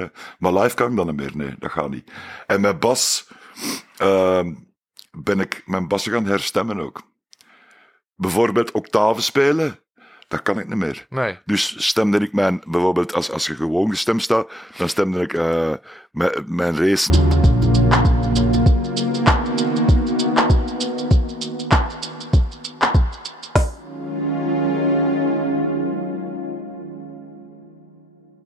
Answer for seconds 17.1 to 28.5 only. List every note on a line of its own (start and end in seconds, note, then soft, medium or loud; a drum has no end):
17.10 17.39 D#2 medium
17.10 18.62 C#3 medium
17.10 18.63 F#3 medium
17.10 18.64 A#3 medium
17.10 18.62 F4 medium
17.10 djembe bass medium
17.10 shaker medium
17.14 djembe slap medium
17.14 djembe tone soft
17.31 djembe slap medium
17.31 shaker soft
17.44 18.62 A#1 medium
17.44 kick loud
17.44 shaker soft
17.62 djembe tone medium
17.62 shaker soft
17.75 shaker medium
17.92 clap medium
17.92 shaker soft
18.05 kick loud
18.05 shaker soft
18.23 shaker soft
18.36 djembe slap medium
18.36 shaker medium
18.54 djembe slap soft
18.54 shaker soft
18.66 21.09 D#3 medium
18.66 21.09 A#3 medium
18.66 21.09 B3 medium
18.66 21.09 F#4 medium
18.66 kick loud
18.66 shaker soft
18.84 shaker soft
18.97 shaker medium
19.14 shaker soft
19.27 kick loud
19.27 clap medium
19.27 shaker soft
19.46 shaker soft
19.58 shaker medium
19.76 shaker soft
19.89 kick loud
19.89 shaker soft
20.07 shaker soft
20.19 shaker medium
20.37 clap medium
20.37 shaker soft
20.50 kick loud
20.50 shaker soft
20.68 shaker soft
20.81 shaker medium
20.98 shaker soft
21.11 kick loud
21.11 shaker soft
21.29 shaker soft
21.42 shaker medium
21.59 shaker soft
21.72 kick loud
21.72 clap medium
21.72 shaker soft
21.90 shaker soft
22.03 shaker medium
22.21 shaker soft
22.33 kick loud
22.33 shaker soft
22.52 shaker soft
22.65 shaker medium
22.82 clap medium
22.82 shaker soft
22.95 kick loud
22.95 shaker soft
23.13 shaker soft
23.25 shaker medium
23.43 shaker soft
23.55 26.77 D#3 medium
23.55 26.77 F#3 medium
23.55 26.76 G#3 medium
23.55 26.76 C#4 medium
23.55 26.76 F4 medium
23.55 kick medium
23.55 snare medium
23.55 open hi-hat medium